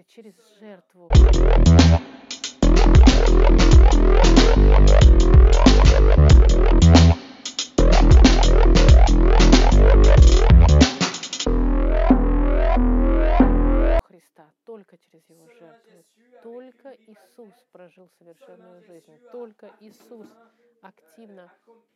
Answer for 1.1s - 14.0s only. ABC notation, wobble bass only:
X:1
M:4/4
L:1/16
Q:"Swing 16ths" 1/4=93
K:Em
V:1 name="Wobble bass" clef=bass
E,,, E,,,2 E,,2 z4 E,,,6 E,,,- | E,,,4- E,,, G,,,3 E,,,4 G,,,3 D,, | E,,, E,,,2 E,,2 z4 E,,,6 E,,,- | E,,,4- E,,, G,,,3 E,,,2 E,, D,, z4 |
E,,,16 |]